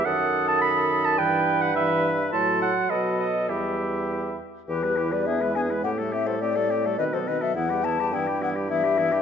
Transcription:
X:1
M:2/4
L:1/16
Q:1/4=105
K:Em
V:1 name="Flute"
^d'8 | b4 b4 | c'4 b4 | b6 z2 |
B3 d e2 ^g2 | f2 e c d4 | ^d c d e f2 a2 | g2 f2 e4 |]
V:2 name="Oboe"
A8 | B4 B4 | A4 A4 | G6 z2 |
G B G B ^G B G B | G A G A G A G A | B A B A E G E G | E G E G E G E G |]
V:3 name="Clarinet"
f3 a b3 a | g3 f e3 z | a2 f2 ^d2 d2 | e6 z2 |
E G E G D E D E | C A, C A, C A, C A, | C B, C B, B, E B, E | B, E B, E B, E B, E |]
V:4 name="French horn" clef=bass
^D,8 | E,4 E,4 | F,4 F,4 | G,6 z2 |
E, G, E, G, B, ^G, B, G, | A, G, A, G, A, G, A, G, | ^D, F, D, F, E, G, E, G, | E, G, E, G, E, G, E, G, |]
V:5 name="Bassoon" clef=bass
F,,8 | G,,8 | A,,4 B,,4 | E,,6 z2 |
E,,8 | A,,8 | B,,4 E,,4 | G,,8 |]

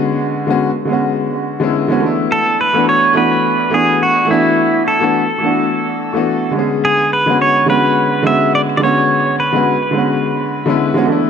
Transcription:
X:1
M:4/4
L:1/16
Q:"Swing 16ths" 1/4=106
K:Dlyd
V:1 name="Pedal steel guitar"
z16 | A2 B2 c2 B4 G2 F2 E2- | E2 A12 z2 | G2 B2 c2 B4 e2 d3/2 d/2 c2- |
c2 B12 z2 |]
V:2 name="Grand piano"
[D,G,B,CF]3 [D,G,B,CF] z2 [D,G,B,CF]4- [D,G,B,CF] [D,G,B,CE]2 [D,G,B,CF] [E,A,B,DE]2- | [E,A,B,DE]3 [E,A,B,DF]3 [E,A,B,DF]4 [E,A,B,DF]4 [E,A,B,DF]2- | [E,A,B,DF]3 [E,A,B,DF] z2 [E,A,B,DF]4- [E,A,B,DF] [E,A,B,DF]3 [D,G,B,CG]2- | [D,G,B,CG]3 [D,G,B,CF]3 [D,G,B,CF]4 [D,G,B,CF]4 [D,G,B,CF]2- |
[D,G,B,CF]3 [D,G,B,CF] z2 [D,G,B,CF]4- [D,G,B,CF] [D,G,B,CE]2 [D,G,B,CF] [E,A,B,DE]2 |]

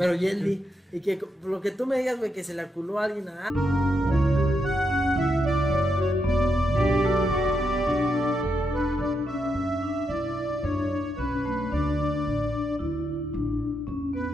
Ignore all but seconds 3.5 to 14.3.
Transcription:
X:1
M:5/4
L:1/8
Q:1/4=111
K:Bm
V:1 name="Accordion"
^A2 c2 f2 e d2 c | d8 z B | d e3 d2 c2 B2 | d4 z4 z B |]
V:2 name="Cello"
z8 z2 | z2 G A F G F A3 | z8 z2 | z8 z2 |]
V:3 name="Vibraphone"
C2 E G2 C E2 c F | B,2 D F2 B, D2 A D | D C2 D E2 D2 C A, | D D2 D E2 D2 C B, |]
V:4 name="Upright bass" clef=bass
F,,,2 C,,2 F,,,2 C,,2 F,,,2 | E,,,2 B,,,2 E,,,2 B,,,2 E,,,2 | B,,,2 F,, z B,,,2 F,, z B,,,2 | D,,2 A,,, z D,,2 A,,, z E,,2 |]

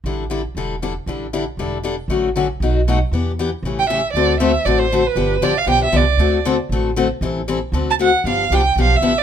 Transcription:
X:1
M:4/4
L:1/8
Q:"Swing" 1/4=234
K:Amix
V:1 name="Violin"
z8 | z8 | z8 | z4 z g e2 |
[K:G] d2 e2 d c2 B- | B2 d =f g e d2- | d2 z6 | z4 z a f2 |
=f2 g2 f e2 d |]
V:2 name="Steel-string acoustic guitar"
[D,G,DEA] z [D,G,DEA] z [D,G,DEA] z [D,G,DEA] z | [D,G,DEA] z [D,G,DEA] z [D,G,DEA] z [D,G,DEA] z | [D,F,A,CF] z [D,F,A,CF] z [B,,F,A,^DF] z [B,,F,A,DF] z | [E,B,DG] z [E,B,DG] z [C,E,A,CG] z [C,E,A,CG] z |
[K:G] [D,A,CFA] z [D,A,CFA] z [D,A,CFA] z [D,A,CFA] z | [D,=F,B,DG] z [D,F,B,DG] z [D,F,B,DG] z [D,F,B,DG] z | [D,A,CFA] z [D,A,CFA] z [D,A,CFA] z [D,A,CFA] z | [E,G,CEA] z [E,G,CEA] z [D,A,CFA] z [D,A,CFA] z |
[D,=F,B,DG] z [D,F,B,DG] z [D,F,B,DG] z [D,F,B,DG] z |]
V:3 name="Upright bass" clef=bass
A,,,4 E,,,4 | A,,,4 E,,,4 | A,,,4 B,,,4 | E,,4 A,,,4 |
[K:G] D,,4 A,,,4 | G,,,2 A,,,2 B,,,2 C,,2 | D,,4 A,,,4 | A,,,4 D,,4 |
G,,,2 C,,2 B,,,2 A,,,2 |]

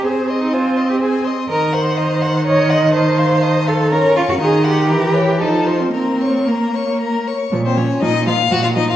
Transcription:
X:1
M:3/4
L:1/16
Q:1/4=122
K:Ab
V:1 name="Violin"
a2 c'2 a2 c'2 a2 c'2 | [K:Bbm] b2 c'2 b2 c'2 b2 c'2 | =a2 c'2 a2 c'2 b2 d'2 | b2 c'2 b2 =g2 =a2 c'2 |
b2 d'2 b2 d'2 b2 d'2 | z c d2 e2 f2 g f e f |]
V:2 name="Violin"
c2 e2 c2 e2 c2 e2 | [K:Bbm] e2 g2 e2 g2 e2 g2 | e2 f2 e2 f2 d2 f2 | e2 g2 B2 ^c2 =A2 =c2 |
B2 d2 B2 d2 B2 d2 | z C D2 E2 F2 G F E F |]
V:3 name="Cello"
A3 E F3 G A2 z2 | [K:Bbm] B2 c6 d2 e2 | c6 =A2 B2 F G | A2 =G6 E3 C |
C4 B,4 z4 | B,,4 B,,4 B,,4 |]
V:4 name="Viola" clef=bass
C12 | [K:Bbm] E,12- | E,8 D4 | E,4 =E,4 F,4 |
B,8- B,2 z2 | F,2 F,2 F,2 F,2 F,2 F,2 |]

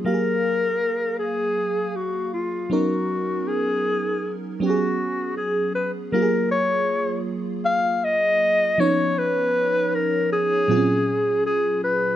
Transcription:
X:1
M:4/4
L:1/8
Q:"Swing 16ths" 1/4=79
K:F#
V:1 name="Clarinet"
A3 G2 F E F- | F G2 z F2 G B | A c2 z e d2 c | B2 A G3 G B |]
V:2 name="FM electric piano"
[F,A,=G^Ge]6- [F,A,=G^Ge] [F,B,CDA]- | [F,B,CDA]4 [F,B,C=G^G]4 | [F,A,E=G^G]6- [F,A,E=G^G] [E,B,CDc]- | [E,B,CDc]4 [A,,F,^B,CEG]4 |]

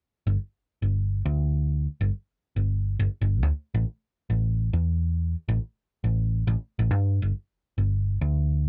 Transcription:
X:1
M:4/4
L:1/16
Q:"Swing 16ths" 1/4=138
K:Aphr
V:1 name="Picked electric bass" clef=bass
z2 G,,, z4 G,,,4 D,,4- D,,- | D,, z G,,, z4 G,,,4 G,,, z G,,,2 D,, | z2 A,,, z4 A,,,4 E,,4- E,,- | E,, z A,,, z4 A,,,4 A,,, z2 A,,, G,,- |
G,,2 G,,, z4 G,,,4 D,,4- D,, |]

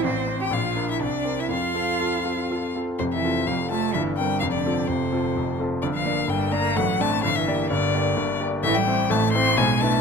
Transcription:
X:1
M:3/4
L:1/16
Q:1/4=127
K:F
V:1 name="Violin"
c3 g f3 e d3 e | f8- f2 z2 | c e3 f2 a2 e2 g2 | f d3 c6 z2 |
d f3 g2 b2 ^f2 a2 | f e3 d6 z2 | e g3 a2 c'2 ^g2 a2 |]
V:2 name="Grand piano"
A,,,2 [Cc]2 B,,,2 [DB]2 C,,2 [CB]2 | F,,2 [CA]2 [FA]2 [CA]2 [FA]2 [CA]2 | [F,,,F,,]2 [CFA]2 [F,,,F,,]2 [CFA]2 [G,,,G,,]2 [CB]2 | [F,,,F,,]2 [CFA]2 [F,,,F,,]2 [CFA]2 [F,,,F,,]2 [CFA]2 |
[G,,,G,,]2 [B,Dd]2 [G,,,G,,]2 [B,Dd]2 [A,,,A,,]2 [CDd]2 | [G,,,G,,]2 [B,Gd]2 [G,,,G,,]2 [B,Gd]2 [G,,,G,,]2 [B,Gd]2 | [A,,,A,,]2 [CEc]2 [A,,,A,,]2 [CEc]2 [=B,,,=B,,]2 [DE=B]2 |]
V:3 name="Cello" clef=bass
C3 G F3 E D3 E | F8- F2 z2 | C, E,3 F,2 A,2 E,2 G,2 | F, D,3 C,6 z2 |
D, F,3 G,2 B,2 ^F,2 A,2 | F, E,3 D,6 z2 | E, G,3 A,2 C2 ^G,2 A,2 |]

